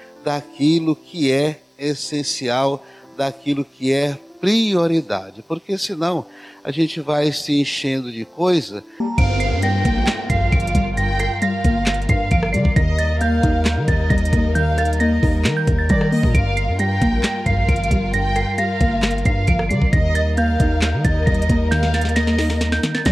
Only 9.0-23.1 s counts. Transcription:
Already playing: D#3 G3 A#3 D#4 A#5, swell
9.18 G1 G2 G3 F4 A#4 F5 D7, kick, closed hi-hat, downlifter
9.40 C7, closed hi-hat
9.52 G2
9.63 G3 G5 A#6, closed hi-hat
9.85 A#1 A#3, kick, closed hi-hat
10.07 snare, clap, closed hi-hat
10.30 A#1 G2 F5 C7, kick, closed hi-hat
10.52 G1 F3 D7, kick, closed hi-hat
10.60 closed hi-hat
10.67 closed hi-hat
10.75 G1 G3, kick, closed hi-hat
10.97 G2 G5 A#6, closed hi-hat
11.19 C7, cross-stick, closed hi-hat
11.42 G3 F5 A#6, closed hi-hat
11.64 G1 A#3, kick, closed hi-hat
11.86 snare, clap, closed hi-hat
11.94 closed hi-hat
12.02 closed hi-hat
12.09 G2 F5 C7, kick, closed hi-hat
12.31 G1 F3 D7, kick, closed hi-hat
12.43 cross-stick
12.53 D3 G3 D5 C7, closed hi-hat
12.65 G1, kick
12.76 D#2 D#3 D#4 D#5 A#6, kick, closed hi-hat
12.98 A6, closed hi-hat
13.21 A#3 F5 G6, closed hi-hat
13.43 D#2 D#4, kick, closed hi-hat
13.65 snare, clap, closed hi-hat
13.77 D#3
13.88 D#2 D#3 D#5 A6, kick, closed hi-hat
14.10 D#2 G3 A#6, kick, closed hi-hat
14.18 closed hi-hat
14.25 closed hi-hat
14.33 D#2 A#3, kick, closed hi-hat
14.55 D#3 F5 G6, closed hi-hat
14.78 A6, cross-stick, closed hi-hat
14.85 closed hi-hat
14.93 closed hi-hat
15.00 A#3 D#5 A#6, closed hi-hat
15.23 D#2 D#4, kick, open hi-hat
15.44 D#3, snare, clap, closed hi-hat
15.56 G6
15.67 D#2 D#3, kick, closed hi-hat
15.78 A6
15.89 D#3 G3 D5 A#6, kick, closed hi-hat
16.01 cross-stick
16.12 A#3 D#5, open hi-hat
16.23 A#2, kick
16.34 G1 G2 F4 F5 D7, kick, closed hi-hat
16.57 C7, closed hi-hat
16.68 G2
16.79 G3 G5 A#6, closed hi-hat
17.02 A#1 A#3, kick, closed hi-hat
17.23 snare, clap, closed hi-hat
17.46 A#1 G2 F5 C7, kick, closed hi-hat
17.69 G1 F3 D7, kick, closed hi-hat
17.76 closed hi-hat
17.84 closed hi-hat
17.91 G1 G3, kick, closed hi-hat
18.13 G2 G5 A#6, closed hi-hat
18.36 C7, cross-stick, closed hi-hat
18.58 G3 F5 A#6, closed hi-hat
18.81 G1 A#3, kick, closed hi-hat
19.02 snare, clap, closed hi-hat
19.11 closed hi-hat
19.18 closed hi-hat
19.25 G2 F5 C7, kick, closed hi-hat
19.47 G1 F3 D7, kick, closed hi-hat
19.59 cross-stick
19.69 D3 G3 D5 C7, closed hi-hat
19.81 G1, kick
19.93 D#2 D#3 G3 D#4 A#4 D#5 A#6, kick, closed hi-hat
20.15 A6, closed hi-hat
20.37 A#3 F5 G6, closed hi-hat
20.60 D#2 D#4, kick, closed hi-hat
20.81 snare, clap, closed hi-hat
20.93 D#3
21.04 D#2 D#3 D#5 A6, kick, closed hi-hat
21.26 D#2 G3 A#6, kick, closed hi-hat
21.34 closed hi-hat
21.42 closed hi-hat
21.49 D#2 A#3, kick, closed hi-hat
21.71 D#3 F5 G6, snare, closed hi-hat
21.83 snare
21.94 A6, snare, closed hi-hat
22.02 snare, closed hi-hat
22.09 closed hi-hat
22.16 A#3 D#5 A#6, snare, closed hi-hat
22.28 snare
22.39 D#4, snare, open hi-hat
22.50 snare
22.61 snare, closed hi-hat
22.73 G6, snare
22.84 D#3, snare, closed hi-hat
22.95 A6, snare
23.05 D#3 G3 D5 A#6, kick, snare, closed hi-hat

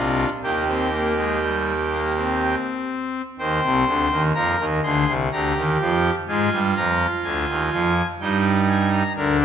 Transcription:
Already playing: C2 C3 D4 F4 D#5
0.43 D#2 D#3 A#3 G4 G5
0.67 C4
0.92 A#3
1.17 G#3
1.42 G3
1.91 A#3
2.16 C4
3.39 D#2 D#3 C5 G5
3.63 C2 C3
3.87 D2 D3
4.11 D#2 D#3
4.34 F2 F3 A#4 A#5
4.59 D#2 D#3
4.83 D2 D3 G#4 C6
5.07 C2 C3
5.32 D2 D3 G4 A#5
5.56 D#2 D#3
5.80 F2 F3 G5
6.28 G#2 G#3 F4 G#5
6.52 G2 G3
6.76 F2 F3 A#5
7.24 D2 D3 G#5
7.49 D#2 D#3
7.72 F2 F3
8.21 G2 G3 D#4 G5
8.68 G#5
8.92 A#5
9.16 D2 D3 D4 A#4
9.40 G4

